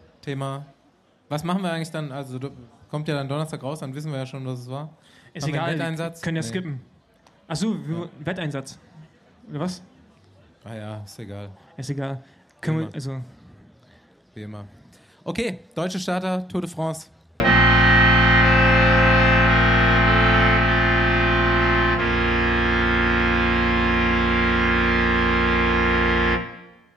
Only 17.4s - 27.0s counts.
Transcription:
pipe organ
17.43 A#1 A#2 F3 A3 C4 D#5
18.43 C5
19.49 A#4
20.06 A4
20.67 F4
21.97 A#1 F2 F3 A#3 C#4 F4 A#4

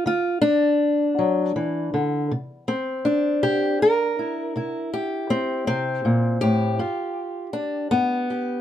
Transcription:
steel-string acoustic guitar
0.06 D3 F4
0.41 D4
1.19 F#3
1.56 E3
1.94 D3
2.31 C3
2.68 C4
3.05 D4
3.43 C3 G4
3.82 A#4
4.19 E4
4.56 C3 E4
4.93 G4
5.30 C4
5.67 C3 C4
6.05 A#2
6.41 A2 G4
6.79 G2 F4
7.53 D4
7.91 G2 B3
8.30 G4

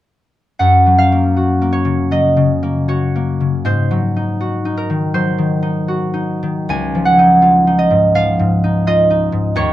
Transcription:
harp
0.59 F#2 F#5
0.86 F#3
0.98 F5
1.12 A#3
1.37 F#4
1.62 A#3
1.73 C#5
1.85 C#3
2.11 F#3 D#5
2.37 C#3
2.63 A#3
2.88 F#4 C#5
3.15 A#3
3.40 C#3
3.65 G#2 C5
3.91 F#3
4.16 D#4
4.41 F#4
4.65 D#4
4.77 A#4
4.90 D#3
5.14 F#3 C5
5.38 D#3
5.62 D#4
5.88 F#4
6.14 D#4
6.43 D#3
6.69 C#2 G#5
6.95 F3
7.05 F#5
7.19 D#4
7.42 F4
7.67 D#4
7.79 D#5
7.91 G#2
8.15 F3 F5
8.39 G#2
8.64 D#4
8.87 F4 D#5
9.10 D#4
9.32 G#2
9.56 D#2 C#5

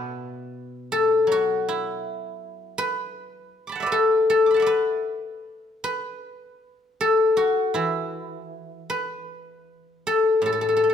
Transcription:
guzheng
Already playing: A2 B2 B4 D5 E5 F#5 A5 B5 D6
0.92 A4
1.27 F#3
1.32 F#4
1.69 E4
2.78 B4
3.67 B5 D6
3.72 F#5 A5
3.80 D5 E5
3.86 B4
3.92 A4
4.30 A4
4.46 D6
4.51 A5 B5
4.56 E5 F#5
4.62 D5
4.67 B4
5.84 B4
7.01 A4
7.37 F#4
7.74 E3 E4
8.90 B4
10.07 A4
10.42 A2
10.46 A4
10.53 A4
10.61 A4
10.69 A4
10.77 A4
10.84 A4
10.90 A4

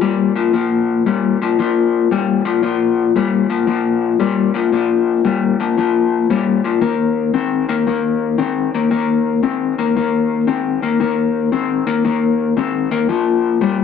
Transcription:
clean electric guitar
0.01 A#2 G3
0.36 A#2 F3
0.53 A#2 F3
1.06 A#2 G3
1.42 A#2 F3
1.59 A#2 F3
2.11 A#2 G3
2.45 A#2 F3
2.63 A#2 F3
3.16 A#2 G3
3.50 A#2 F3
3.67 A#2 F3
4.20 A#2 G3
4.54 A#2 F3
4.72 A#2 F3
5.25 A#2 G3
5.60 A#2 F3
5.78 A#2 F3
6.30 A#2 G3
6.64 A#2 F3
6.81 D#3 A#3
7.34 D#3 C4
7.69 D#3 A#3
7.87 D#3 A#3
8.38 D#3 C4
8.74 D#3 A#3
8.91 D#3 A#3
9.43 D#3 C4
9.78 D#3 A#3
9.97 D#3 A#3
10.47 D#3 C4
10.82 D#3 A#3
11.00 D#3 A#3
11.52 D#3 C4
11.87 D#3 A#3
12.05 D#3 A#3
12.57 D#3 C4
12.91 D#3 A#3
13.09 A#2 F3
13.61 A#2 G3

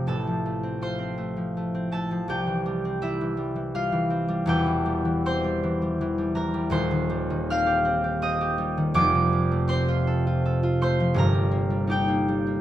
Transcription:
harp
Already playing: C3 F3 A3 C4 F4 G4 F5 G5
0.07 A1 A2 A4 A5
0.27 F3
0.46 A3
0.63 C4
0.81 F4 C5 C6
0.99 C4
1.18 A3
1.37 F3
1.57 A3
1.75 C4
1.92 A3 A4 A5
2.11 F3
2.28 C2 C3 G4 G5
2.47 E3
2.66 G3
2.85 C4
3.02 G3 E4 E5
3.21 E3
3.37 G3
3.56 E3
3.75 G3 F4 F5
3.92 E3
4.10 C4
4.28 G3
4.46 E1 E2 G4 G5
4.66 E3
4.86 G3
5.05 E3
5.26 C4 C5 C6
5.44 G3
5.63 E3
5.82 G3
6.01 E3
6.18 G3
6.35 E3 A#4 A#5
6.54 G3
6.70 D#1 D#2 C5 C6
6.91 D#3
7.10 G3
7.30 D#3
7.50 C4 F5 F6
7.66 G4
7.85 C4
8.04 G4
8.22 C4 D#5 D#6
8.41 G4
8.58 G3
8.77 D#3
8.94 F1 F2 D5 D6
9.14 C3
9.33 F3
9.51 A3
9.68 C4 C5 C6
9.88 F4
10.07 A4
10.27 F4
10.45 A4
10.63 F4
10.81 A3 C5 C6
11.00 F3
11.14 G1 G2 A#4 A#5
11.34 G3
11.51 A#3
11.70 G3
11.87 D#4 G4 G5
12.08 A#3
12.28 G3
12.47 A#3

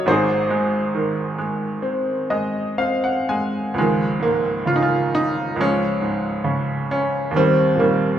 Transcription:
upright piano
Already playing: F#3 A#3 D#4 C#5 D#5 F5
0.06 G#1 G#2 C5
0.10 D#4 G#4
0.50 G#3
0.95 D#3
1.38 G#3
1.82 C4
2.30 G#3 D#5
2.78 C4 F5
3.04 F#5
3.29 G#3 G#5
3.74 C#2
3.78 D#3 F3 G#3
4.20 G#2 A#3
4.66 C#3 F4
4.76 D#4
4.82 F4
5.15 D#4
5.56 C#2
5.60 F3 G#3 C#4
6.01 G#2
6.44 C#3
6.91 C#4
7.31 D#2
7.36 D#3 G3 C4
7.75 A#2 A#3
7.80 D#3 G3

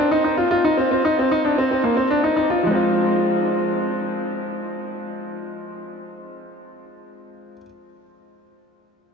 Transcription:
grand piano
0.11 D#4
0.24 D#4
0.37 F4
0.51 F4
0.64 D#4
0.77 C4
0.91 C4
1.05 D#4
1.19 C4
1.32 D#4
1.45 D4
1.58 C4
1.71 C4
1.84 A#3
1.97 C4
2.11 D4
2.24 D#4
2.37 D#4
2.50 F4
2.63 F3 G#3
2.71 C4 F4

